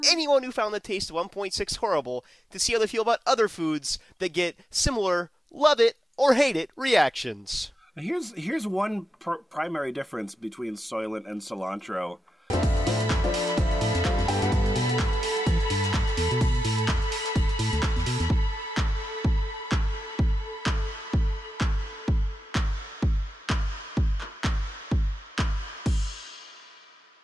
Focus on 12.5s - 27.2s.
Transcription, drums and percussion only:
12.53 closed hi-hat
12.63 kick, closed hi-hat, open hi-hat
12.77 closed hi-hat
12.87 open hi-hat, ride
13.00 closed hi-hat
13.10 kick, snare, clap, closed hi-hat, ride
13.24 closed hi-hat
13.34 open hi-hat, ride
13.48 snare, closed hi-hat
13.57 kick, closed hi-hat, ride
13.71 closed hi-hat
13.81 open hi-hat, ride
13.95 snare, closed hi-hat
14.05 kick, snare, clap, closed hi-hat, ride
14.18 snare, closed hi-hat
14.28 open hi-hat, ride
14.42 snare, closed hi-hat
14.52 kick, closed hi-hat, ride
14.66 closed hi-hat
14.76 open hi-hat, ride
14.89 closed hi-hat
14.99 kick, snare, clap, closed hi-hat, ride
15.13 closed hi-hat
15.23 open hi-hat, ride
15.37 closed hi-hat, ride
15.46 kick, closed hi-hat, ride
15.60 closed hi-hat
15.70 open hi-hat, ride
15.83 snare, closed hi-hat
15.94 kick, snare, clap, closed hi-hat, ride
16.07 snare, closed hi-hat
16.17 snare, open hi-hat, ride
16.31 closed hi-hat
16.41 kick, closed hi-hat, open hi-hat
16.55 closed hi-hat
16.64 open hi-hat, ride
16.78 closed hi-hat
16.88 kick, snare, clap, closed hi-hat, ride
17.02 closed hi-hat
17.12 open hi-hat, ride
17.24 snare, closed hi-hat
17.35 kick, closed hi-hat, ride
17.49 closed hi-hat
17.59 open hi-hat, ride
17.73 snare, closed hi-hat
17.82 kick, snare, clap, closed hi-hat, ride
17.96 snare, closed hi-hat
18.06 open hi-hat, ride
18.20 snare, closed hi-hat
18.30 kick
18.77 kick, clap
19.24 kick
19.72 kick, clap
20.19 kick
20.66 kick, clap
21.13 kick
21.61 kick, clap
22.08 kick
22.55 kick, clap
23.02 kick
23.50 kick, clap
23.97 kick
24.21 clap
24.44 kick, clap
24.91 kick
25.39 kick, clap
25.86 kick, crash

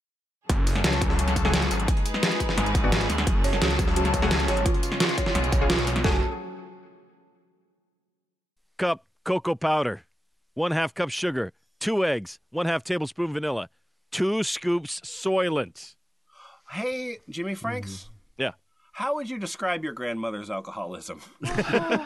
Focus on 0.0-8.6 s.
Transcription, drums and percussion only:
0.49 kick, closed hi-hat
0.67 closed hi-hat, open hi-hat, tambourine
0.76 snare, closed hi-hat
0.84 snare, closed hi-hat
0.93 snare, closed hi-hat, tambourine
1.02 kick, closed hi-hat, tambourine
1.10 snare
1.19 closed hi-hat
1.28 snare, closed hi-hat, tambourine
1.36 kick, closed hi-hat, tambourine
1.45 snare
1.53 snare, closed hi-hat
1.62 closed hi-hat, tambourine
1.71 closed hi-hat, tambourine
1.80 closed hi-hat
1.88 kick, closed hi-hat
1.97 closed hi-hat
2.06 closed hi-hat, tambourine
2.14 snare
2.23 snare, closed hi-hat
2.32 closed hi-hat, tambourine
2.40 kick, closed hi-hat, tambourine
2.49 snare
2.58 snare, closed hi-hat
2.66 closed hi-hat, tambourine
2.75 kick, closed hi-hat, tambourine
2.92 snare, closed hi-hat
3.01 snare, closed hi-hat, tambourine
3.10 snare, closed hi-hat, tambourine
3.18 snare, closed hi-hat
3.27 kick, closed hi-hat
3.44 closed hi-hat, open hi-hat, tambourine
3.53 snare, closed hi-hat
3.62 snare, closed hi-hat
3.70 snare, closed hi-hat, tambourine
3.79 kick, closed hi-hat, tambourine
3.88 snare
3.96 closed hi-hat
4.05 snare, closed hi-hat, tambourine
4.14 kick, closed hi-hat, tambourine
4.22 snare
4.31 snare, closed hi-hat
4.40 closed hi-hat, tambourine
4.48 snare, closed hi-hat, tambourine
4.57 closed hi-hat
4.66 kick, closed hi-hat
4.74 closed hi-hat
4.83 closed hi-hat, tambourine
4.92 snare
5.00 snare, closed hi-hat
5.09 closed hi-hat, tambourine
5.18 kick, closed hi-hat, tambourine
5.26 snare
5.35 snare, closed hi-hat
5.44 closed hi-hat, tambourine
5.52 kick, closed hi-hat, tambourine
5.70 snare, closed hi-hat
5.78 snare, closed hi-hat, tambourine
5.87 snare, closed hi-hat, tambourine
5.96 snare, closed hi-hat
6.04 kick, snare

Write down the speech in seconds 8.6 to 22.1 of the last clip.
cup cocoa powder, one half cup sugar, two eggs, one half tablespoon vanilla, two scoops Soylent. hey, Jimmy Franks. Yeah. How would you describe your grandmother's alcoholism?